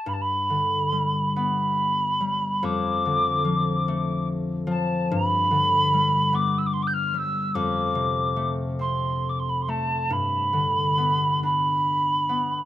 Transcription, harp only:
X:1
M:6/8
L:1/8
Q:3/8=47
K:Gmix
V:1 name="Harp" clef=bass
G,, D, G, B,2 G, | F,, D, F, A,2 F, | G,, D, G, B,2 G, | F,, C, A, C2 A, |
G,, D, B, D2 B, |]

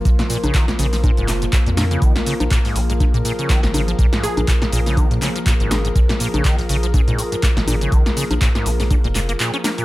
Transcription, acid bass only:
X:1
M:4/4
L:1/16
Q:"Swing 16ths" 1/4=122
K:Bbm
V:1 name="Acid bass" clef=bass
B,, B,, B,, D, E, B,,, D, F, B,, A,, B,, A,, B,, B,, B,, D, | E, B,,, D, F, B,, A,, B,, A,, B,, B,, B,, D, E, B,,, D, F, | B,, A,, B,, A,, B,, B,, B,, D, E, B,,, D, F, B,, A,, B,, A,, | B,, B,, B,, D, E, B,,, D, F, B,, A,, B,, A,, B,, B,, B,, D, |
E, B,,, D, F, B,, A,, B,, A,, B,, B,, A,, B, B,, D B, B,, |]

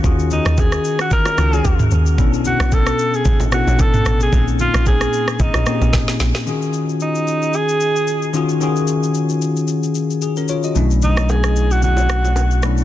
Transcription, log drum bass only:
X:1
M:4/4
L:1/16
Q:"Swing 16ths" 1/4=112
K:Ebm
V:1 name="Log drum bass" clef=bass
E,,3 E,,3 z4 D,,2 E,,2 E,,2 | =B,,,3 B,,,3 z2 =A,,, A,,,2 _B,,, A,,,2 A,,,2 | B,,,3 B,,,3 z2 A,,, B,,, z B,,, A,,, z B,,, z | z16 |
z16 | z16 |]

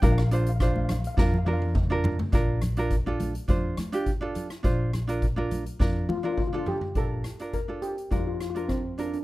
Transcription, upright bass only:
X:1
M:4/4
L:1/8
Q:1/4=104
K:Bb
V:1 name="Upright bass" clef=bass
B,,,4 F,,4 | B,,,4 F,, z3 | B,,,4 F,, z3 | B,,, z3 F,,4 |]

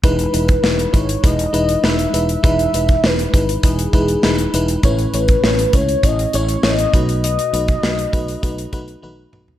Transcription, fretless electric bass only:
X:1
M:4/4
L:1/8
Q:1/4=100
K:E
V:1 name="Fretless electric bass" clef=bass
E,,, E,,, E,,, G,,, E,,, E,,, E,,, E,,, | E,,, E,,, E,,, G,,, E,,, E,,, E,,, E,,, | A,,, A,,, A,,, C,, A,,, A,,, A,,, B,,,- | B,,, B,,, B,,, B,,, B,,, B,,, B,,, B,,, |]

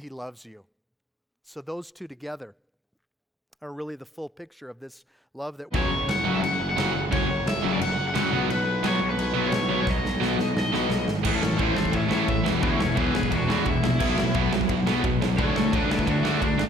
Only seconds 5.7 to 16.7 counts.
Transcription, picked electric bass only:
X:1
M:4/4
L:1/8
Q:1/4=174
K:Bdor
V:1 name="Picked electric bass" clef=bass
F,,,2 F,,, F,,, F,,, F,,, F,,, F,,, | F,,,2 F,,, F,,, F,,, F,,, C,, B,,, | B,,,2 B,,, B,,, B,,, B,,, B,,, B,,, | B,,,2 B,,, B,,, B,,, B,,, B,,, G,,, |
A,,, F,, A,,, A,,, A,,, A,,, A,, E,,, | D,, E,,, B,,, E,,, E,,, E,,, E,,, _B,,, | B,,, A,, B,,, B,,, B,,, B,,, B,, B,,, | D,, D,, A,,, D,, D,, D,, D,, G,,, |]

